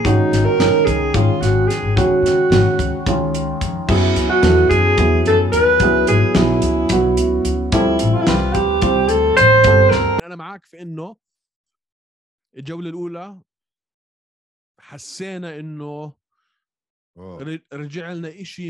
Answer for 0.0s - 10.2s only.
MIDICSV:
0, 0, Header, 1, 6, 480
1, 0, Start_track
1, 0, Tempo, 548948
1, 38, Time_signature, 7, 3, 24, 8
1, 8916, End_track
2, 0, Start_track
2, 0, Title_t, "Alto saxophone"
2, 0, Program_c, 0, 65
2, 52, Note_on_c, 0, 63, 79
2, 389, Note_on_c, 0, 70, 80
2, 403, Note_off_c, 0, 63, 0
2, 744, Note_on_c, 0, 68, 88
2, 757, Note_off_c, 0, 70, 0
2, 1006, Note_on_c, 0, 65, 77
2, 1019, Note_off_c, 0, 68, 0
2, 1236, Note_on_c, 0, 66, 71
2, 1250, Note_off_c, 0, 65, 0
2, 1463, Note_on_c, 0, 68, 69
2, 1477, Note_off_c, 0, 66, 0
2, 1708, Note_off_c, 0, 68, 0
2, 1714, Note_on_c, 0, 66, 76
2, 2881, Note_off_c, 0, 66, 0
2, 3397, Note_on_c, 0, 64, 74
2, 3732, Note_off_c, 0, 64, 0
2, 3756, Note_on_c, 0, 66, 85
2, 4092, Note_off_c, 0, 66, 0
2, 4105, Note_on_c, 0, 68, 104
2, 4557, Note_off_c, 0, 68, 0
2, 4611, Note_on_c, 0, 69, 84
2, 4716, Note_off_c, 0, 69, 0
2, 4826, Note_on_c, 0, 71, 105
2, 5278, Note_off_c, 0, 71, 0
2, 5319, Note_on_c, 0, 68, 86
2, 5569, Note_on_c, 0, 64, 70
2, 5582, Note_off_c, 0, 68, 0
2, 6523, Note_off_c, 0, 64, 0
2, 6763, Note_on_c, 0, 64, 84
2, 7117, Note_on_c, 0, 65, 77
2, 7131, Note_off_c, 0, 64, 0
2, 7176, Note_on_c, 0, 64, 71
2, 7189, Note_off_c, 0, 65, 0
2, 7239, Note_on_c, 0, 65, 79
2, 7252, Note_off_c, 0, 64, 0
2, 7461, Note_on_c, 0, 67, 97
2, 7474, Note_off_c, 0, 65, 0
2, 7946, Note_on_c, 0, 69, 90
2, 7959, Note_off_c, 0, 67, 0
2, 8183, Note_off_c, 0, 69, 0
2, 8188, Note_on_c, 0, 72, 105
2, 8653, Note_on_c, 0, 70, 89
2, 8666, Note_off_c, 0, 72, 0
2, 8916, Note_off_c, 0, 70, 0
2, 8916, End_track
3, 0, Start_track
3, 0, Title_t, "Grand piano"
3, 0, Program_c, 1, 0
3, 42, Note_on_c, 1, 51, 60
3, 46, Note_on_c, 1, 56, 58
3, 52, Note_on_c, 1, 61, 57
3, 52, Note_on_c, 1, 66, 73
3, 485, Note_off_c, 1, 51, 0
3, 487, Note_off_c, 1, 56, 0
3, 490, Note_off_c, 1, 61, 0
3, 490, Note_off_c, 1, 66, 0
3, 519, Note_on_c, 1, 51, 55
3, 522, Note_on_c, 1, 56, 49
3, 526, Note_on_c, 1, 63, 70
3, 530, Note_on_c, 1, 61, 52
3, 964, Note_off_c, 1, 51, 0
3, 965, Note_off_c, 1, 56, 0
3, 967, Note_off_c, 1, 63, 0
3, 969, Note_off_c, 1, 61, 0
3, 1003, Note_on_c, 1, 51, 58
3, 1004, Note_on_c, 1, 56, 50
3, 1008, Note_on_c, 1, 61, 53
3, 1012, Note_on_c, 1, 68, 62
3, 1704, Note_off_c, 1, 51, 0
3, 1710, Note_off_c, 1, 56, 0
3, 1716, Note_off_c, 1, 61, 0
3, 1717, Note_on_c, 1, 51, 66
3, 1723, Note_on_c, 1, 56, 57
3, 1725, Note_off_c, 1, 68, 0
3, 1728, Note_on_c, 1, 66, 68
3, 1729, Note_on_c, 1, 61, 66
3, 2163, Note_off_c, 1, 51, 0
3, 2166, Note_off_c, 1, 56, 0
3, 2169, Note_off_c, 1, 61, 0
3, 2169, Note_off_c, 1, 66, 0
3, 2199, Note_on_c, 1, 56, 50
3, 2200, Note_on_c, 1, 51, 58
3, 2204, Note_on_c, 1, 66, 67
3, 2205, Note_on_c, 1, 61, 49
3, 2644, Note_off_c, 1, 56, 0
3, 2645, Note_off_c, 1, 51, 0
3, 2647, Note_off_c, 1, 61, 0
3, 2647, Note_off_c, 1, 66, 0
3, 2684, Note_on_c, 1, 51, 70
3, 2684, Note_on_c, 1, 56, 64
3, 2689, Note_on_c, 1, 61, 61
3, 2696, Note_on_c, 1, 65, 73
3, 3399, Note_on_c, 1, 54, 65
3, 3402, Note_off_c, 1, 51, 0
3, 3402, Note_off_c, 1, 56, 0
3, 3404, Note_off_c, 1, 61, 0
3, 3405, Note_on_c, 1, 59, 59
3, 3407, Note_off_c, 1, 65, 0
3, 3407, Note_on_c, 1, 64, 61
3, 3408, Note_on_c, 1, 68, 75
3, 3844, Note_off_c, 1, 54, 0
3, 3847, Note_off_c, 1, 59, 0
3, 3848, Note_off_c, 1, 64, 0
3, 3848, Note_off_c, 1, 68, 0
3, 3880, Note_on_c, 1, 54, 63
3, 3882, Note_on_c, 1, 59, 54
3, 3885, Note_on_c, 1, 64, 57
3, 3885, Note_on_c, 1, 69, 70
3, 4324, Note_off_c, 1, 54, 0
3, 4325, Note_off_c, 1, 59, 0
3, 4327, Note_off_c, 1, 64, 0
3, 4327, Note_off_c, 1, 69, 0
3, 4360, Note_on_c, 1, 54, 64
3, 4363, Note_on_c, 1, 59, 55
3, 4363, Note_on_c, 1, 64, 59
3, 4368, Note_on_c, 1, 68, 61
3, 5076, Note_off_c, 1, 54, 0
3, 5080, Note_off_c, 1, 59, 0
3, 5080, Note_off_c, 1, 64, 0
3, 5083, Note_off_c, 1, 68, 0
3, 5089, Note_on_c, 1, 54, 68
3, 5093, Note_on_c, 1, 59, 64
3, 5097, Note_on_c, 1, 64, 66
3, 5100, Note_on_c, 1, 68, 78
3, 5528, Note_off_c, 1, 54, 0
3, 5530, Note_off_c, 1, 59, 0
3, 5532, Note_off_c, 1, 64, 0
3, 5534, Note_off_c, 1, 68, 0
3, 5562, Note_on_c, 1, 54, 59
3, 5564, Note_on_c, 1, 59, 50
3, 5568, Note_on_c, 1, 64, 57
3, 5573, Note_on_c, 1, 68, 66
3, 6005, Note_off_c, 1, 54, 0
3, 6006, Note_off_c, 1, 59, 0
3, 6008, Note_off_c, 1, 64, 0
3, 6010, Note_off_c, 1, 68, 0
3, 6048, Note_on_c, 1, 54, 60
3, 6050, Note_on_c, 1, 59, 57
3, 6052, Note_on_c, 1, 64, 50
3, 6056, Note_on_c, 1, 66, 70
3, 6756, Note_on_c, 1, 55, 75
3, 6762, Note_off_c, 1, 54, 0
3, 6763, Note_off_c, 1, 59, 0
3, 6763, Note_on_c, 1, 60, 65
3, 6764, Note_off_c, 1, 64, 0
3, 6765, Note_on_c, 1, 53, 70
3, 6766, Note_off_c, 1, 66, 0
3, 6767, Note_on_c, 1, 69, 72
3, 7201, Note_off_c, 1, 55, 0
3, 7204, Note_off_c, 1, 60, 0
3, 7206, Note_off_c, 1, 53, 0
3, 7206, Note_off_c, 1, 69, 0
3, 7234, Note_on_c, 1, 55, 65
3, 7234, Note_on_c, 1, 60, 52
3, 7237, Note_on_c, 1, 71, 67
3, 7238, Note_on_c, 1, 65, 59
3, 7680, Note_off_c, 1, 55, 0
3, 7680, Note_off_c, 1, 60, 0
3, 7681, Note_off_c, 1, 71, 0
3, 7682, Note_off_c, 1, 65, 0
3, 7713, Note_on_c, 1, 55, 61
3, 7718, Note_on_c, 1, 60, 60
3, 7719, Note_on_c, 1, 65, 58
3, 7722, Note_on_c, 1, 72, 68
3, 8432, Note_off_c, 1, 55, 0
3, 8432, Note_off_c, 1, 60, 0
3, 8436, Note_off_c, 1, 65, 0
3, 8438, Note_off_c, 1, 72, 0
3, 8445, Note_on_c, 1, 55, 70
3, 8445, Note_on_c, 1, 60, 67
3, 8450, Note_on_c, 1, 65, 57
3, 8456, Note_on_c, 1, 69, 75
3, 8884, Note_off_c, 1, 55, 0
3, 8884, Note_off_c, 1, 60, 0
3, 8887, Note_off_c, 1, 65, 0
3, 8890, Note_off_c, 1, 69, 0
3, 8916, End_track
4, 0, Start_track
4, 0, Title_t, "Upright bass"
4, 0, Program_c, 2, 32
4, 41, Note_on_c, 2, 32, 84
4, 138, Note_off_c, 2, 32, 0
4, 274, Note_on_c, 2, 32, 79
4, 374, Note_off_c, 2, 32, 0
4, 505, Note_on_c, 2, 30, 83
4, 608, Note_off_c, 2, 30, 0
4, 762, Note_on_c, 2, 37, 81
4, 957, Note_off_c, 2, 37, 0
4, 997, Note_on_c, 2, 32, 80
4, 1096, Note_off_c, 2, 32, 0
4, 1231, Note_on_c, 2, 32, 84
4, 1431, Note_off_c, 2, 32, 0
4, 1594, Note_on_c, 2, 32, 70
4, 1694, Note_off_c, 2, 32, 0
4, 1723, Note_on_c, 2, 37, 77
4, 1820, Note_off_c, 2, 37, 0
4, 1944, Note_on_c, 2, 49, 72
4, 2049, Note_off_c, 2, 49, 0
4, 2185, Note_on_c, 2, 32, 92
4, 2289, Note_off_c, 2, 32, 0
4, 2435, Note_on_c, 2, 37, 85
4, 2535, Note_off_c, 2, 37, 0
4, 2674, Note_on_c, 2, 37, 75
4, 3070, Note_off_c, 2, 37, 0
4, 3158, Note_on_c, 2, 41, 80
4, 3257, Note_off_c, 2, 41, 0
4, 3398, Note_on_c, 2, 42, 85
4, 3596, Note_off_c, 2, 42, 0
4, 3628, Note_on_c, 2, 37, 82
4, 3731, Note_off_c, 2, 37, 0
4, 3868, Note_on_c, 2, 40, 99
4, 4070, Note_off_c, 2, 40, 0
4, 4114, Note_on_c, 2, 42, 84
4, 4313, Note_off_c, 2, 42, 0
4, 4354, Note_on_c, 2, 40, 83
4, 4593, Note_off_c, 2, 40, 0
4, 4593, Note_on_c, 2, 42, 82
4, 4793, Note_off_c, 2, 42, 0
4, 4828, Note_on_c, 2, 39, 87
4, 5029, Note_off_c, 2, 39, 0
4, 5068, Note_on_c, 2, 37, 97
4, 5269, Note_off_c, 2, 37, 0
4, 5315, Note_on_c, 2, 32, 74
4, 5415, Note_off_c, 2, 32, 0
4, 5551, Note_on_c, 2, 35, 91
4, 5750, Note_off_c, 2, 35, 0
4, 5791, Note_on_c, 2, 37, 85
4, 5990, Note_off_c, 2, 37, 0
4, 6028, Note_on_c, 2, 35, 92
4, 6279, Note_off_c, 2, 35, 0
4, 6279, Note_on_c, 2, 37, 89
4, 6475, Note_off_c, 2, 37, 0
4, 6511, Note_on_c, 2, 37, 86
4, 6710, Note_off_c, 2, 37, 0
4, 6753, Note_on_c, 2, 38, 86
4, 6951, Note_off_c, 2, 38, 0
4, 7002, Note_on_c, 2, 33, 77
4, 7098, Note_off_c, 2, 33, 0
4, 7239, Note_on_c, 2, 36, 96
4, 7434, Note_off_c, 2, 36, 0
4, 7470, Note_on_c, 2, 38, 86
4, 7670, Note_off_c, 2, 38, 0
4, 7711, Note_on_c, 2, 36, 96
4, 7953, Note_off_c, 2, 36, 0
4, 7953, Note_on_c, 2, 38, 84
4, 8151, Note_off_c, 2, 38, 0
4, 8199, Note_on_c, 2, 33, 92
4, 8394, Note_off_c, 2, 33, 0
4, 8432, Note_on_c, 2, 31, 87
4, 8630, Note_off_c, 2, 31, 0
4, 8678, Note_on_c, 2, 38, 84
4, 8775, Note_off_c, 2, 38, 0
4, 8916, End_track
5, 0, Start_track
5, 0, Title_t, "Muted upright bass strokes"
5, 631, Note_on_c, 9, 29, 32
5, 719, Note_off_c, 9, 29, 0
5, 1840, Note_on_c, 9, 29, 31
5, 1927, Note_off_c, 9, 29, 0
5, 8916, End_track
6, 0, Start_track
6, 0, Title_t, "Drums"
6, 42, Note_on_c, 9, 36, 92
6, 50, Note_on_c, 9, 42, 80
6, 130, Note_off_c, 9, 36, 0
6, 138, Note_off_c, 9, 42, 0
6, 290, Note_on_c, 9, 42, 57
6, 291, Note_on_c, 9, 38, 34
6, 378, Note_off_c, 9, 42, 0
6, 379, Note_off_c, 9, 38, 0
6, 525, Note_on_c, 9, 42, 68
6, 526, Note_on_c, 9, 38, 92
6, 612, Note_off_c, 9, 42, 0
6, 613, Note_off_c, 9, 38, 0
6, 760, Note_on_c, 9, 36, 60
6, 764, Note_on_c, 9, 42, 51
6, 848, Note_off_c, 9, 36, 0
6, 851, Note_off_c, 9, 42, 0
6, 999, Note_on_c, 9, 42, 71
6, 1000, Note_on_c, 9, 36, 95
6, 1087, Note_off_c, 9, 36, 0
6, 1087, Note_off_c, 9, 42, 0
6, 1247, Note_on_c, 9, 42, 54
6, 1248, Note_on_c, 9, 38, 31
6, 1334, Note_off_c, 9, 42, 0
6, 1335, Note_off_c, 9, 38, 0
6, 1489, Note_on_c, 9, 42, 53
6, 1490, Note_on_c, 9, 38, 33
6, 1577, Note_off_c, 9, 42, 0
6, 1578, Note_off_c, 9, 38, 0
6, 1724, Note_on_c, 9, 36, 95
6, 1733, Note_on_c, 9, 42, 73
6, 1811, Note_off_c, 9, 36, 0
6, 1821, Note_off_c, 9, 42, 0
6, 1975, Note_on_c, 9, 42, 61
6, 1976, Note_on_c, 9, 38, 32
6, 2062, Note_off_c, 9, 42, 0
6, 2063, Note_off_c, 9, 38, 0
6, 2203, Note_on_c, 9, 38, 95
6, 2203, Note_on_c, 9, 42, 78
6, 2290, Note_off_c, 9, 42, 0
6, 2291, Note_off_c, 9, 38, 0
6, 2440, Note_on_c, 9, 36, 58
6, 2444, Note_on_c, 9, 42, 56
6, 2528, Note_off_c, 9, 36, 0
6, 2532, Note_off_c, 9, 42, 0
6, 2680, Note_on_c, 9, 36, 94
6, 2681, Note_on_c, 9, 42, 79
6, 2767, Note_off_c, 9, 36, 0
6, 2768, Note_off_c, 9, 42, 0
6, 2924, Note_on_c, 9, 42, 54
6, 3012, Note_off_c, 9, 42, 0
6, 3160, Note_on_c, 9, 36, 64
6, 3160, Note_on_c, 9, 42, 57
6, 3247, Note_off_c, 9, 36, 0
6, 3247, Note_off_c, 9, 42, 0
6, 3398, Note_on_c, 9, 36, 99
6, 3398, Note_on_c, 9, 49, 99
6, 3485, Note_off_c, 9, 49, 0
6, 3486, Note_off_c, 9, 36, 0
6, 3639, Note_on_c, 9, 42, 57
6, 3640, Note_on_c, 9, 38, 32
6, 3726, Note_off_c, 9, 42, 0
6, 3727, Note_off_c, 9, 38, 0
6, 3872, Note_on_c, 9, 42, 72
6, 3873, Note_on_c, 9, 38, 99
6, 3960, Note_off_c, 9, 42, 0
6, 3961, Note_off_c, 9, 38, 0
6, 4115, Note_on_c, 9, 36, 59
6, 4119, Note_on_c, 9, 42, 47
6, 4203, Note_off_c, 9, 36, 0
6, 4207, Note_off_c, 9, 42, 0
6, 4351, Note_on_c, 9, 42, 71
6, 4354, Note_on_c, 9, 36, 91
6, 4438, Note_off_c, 9, 42, 0
6, 4442, Note_off_c, 9, 36, 0
6, 4595, Note_on_c, 9, 42, 47
6, 4683, Note_off_c, 9, 42, 0
6, 4834, Note_on_c, 9, 42, 52
6, 4921, Note_off_c, 9, 42, 0
6, 5068, Note_on_c, 9, 42, 71
6, 5073, Note_on_c, 9, 36, 101
6, 5156, Note_off_c, 9, 42, 0
6, 5160, Note_off_c, 9, 36, 0
6, 5310, Note_on_c, 9, 42, 62
6, 5397, Note_off_c, 9, 42, 0
6, 5549, Note_on_c, 9, 42, 78
6, 5550, Note_on_c, 9, 38, 109
6, 5636, Note_off_c, 9, 42, 0
6, 5637, Note_off_c, 9, 38, 0
6, 5786, Note_on_c, 9, 42, 54
6, 5874, Note_off_c, 9, 42, 0
6, 6025, Note_on_c, 9, 42, 86
6, 6033, Note_on_c, 9, 36, 88
6, 6113, Note_off_c, 9, 42, 0
6, 6120, Note_off_c, 9, 36, 0
6, 6271, Note_on_c, 9, 42, 59
6, 6358, Note_off_c, 9, 42, 0
6, 6512, Note_on_c, 9, 42, 58
6, 6600, Note_off_c, 9, 42, 0
6, 6752, Note_on_c, 9, 42, 83
6, 6754, Note_on_c, 9, 36, 107
6, 6839, Note_off_c, 9, 42, 0
6, 6842, Note_off_c, 9, 36, 0
6, 6987, Note_on_c, 9, 42, 62
6, 7075, Note_off_c, 9, 42, 0
6, 7228, Note_on_c, 9, 42, 75
6, 7229, Note_on_c, 9, 38, 108
6, 7316, Note_off_c, 9, 42, 0
6, 7317, Note_off_c, 9, 38, 0
6, 7471, Note_on_c, 9, 42, 52
6, 7474, Note_on_c, 9, 36, 59
6, 7559, Note_off_c, 9, 42, 0
6, 7562, Note_off_c, 9, 36, 0
6, 7709, Note_on_c, 9, 42, 74
6, 7715, Note_on_c, 9, 36, 93
6, 7796, Note_off_c, 9, 42, 0
6, 7802, Note_off_c, 9, 36, 0
6, 7945, Note_on_c, 9, 42, 57
6, 8032, Note_off_c, 9, 42, 0
6, 8196, Note_on_c, 9, 42, 53
6, 8283, Note_off_c, 9, 42, 0
6, 8427, Note_on_c, 9, 42, 82
6, 8434, Note_on_c, 9, 36, 101
6, 8515, Note_off_c, 9, 42, 0
6, 8521, Note_off_c, 9, 36, 0
6, 8670, Note_on_c, 9, 38, 58
6, 8757, Note_off_c, 9, 38, 0
6, 8916, End_track
0, 0, End_of_file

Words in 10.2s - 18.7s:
أنا معك في إنه الجولة الأولى حسينا إنه أوه. ر- رجع لنا إشي